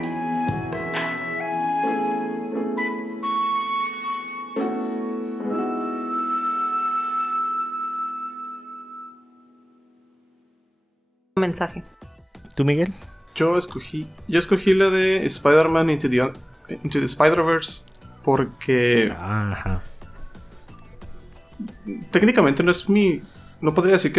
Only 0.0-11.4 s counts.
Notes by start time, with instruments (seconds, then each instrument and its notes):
Already playing: ambient pad E3 G#4, grand piano F#3 B3 D#4 E4 F#4 G#4
0.04 flute G#5, closed hi-hat
0.47 808-style bass E1, grand piano F#3 B3 E4, kick, closed hi-hat
0.52 grand piano F#4
0.72 flute E5, cross-stick
0.94 clap, closed hi-hat
1.41 flute G#5
1.83 grand piano A3 B3 C#4 E4
1.88 grand piano G#4
2.52 grand piano A3 B3 C#4 E4
2.56 grand piano G#4
2.77 flute B5
3.23 flute C#6
4.56 grand piano A3 B3 C#4 E4
4.61 grand piano F#4
5.40 grand piano G#3
5.45 grand piano B3
5.49 grand piano D#4, flute E6
5.54 grand piano E4
5.58 grand piano F#4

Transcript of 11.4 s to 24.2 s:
mensaje. ¿Tú, Miguel? Yo escogí, yo escogí la de Spider-Man Into the, Into the Spider-Verse porque Ajá. técnicamente no es mi, no podría decir que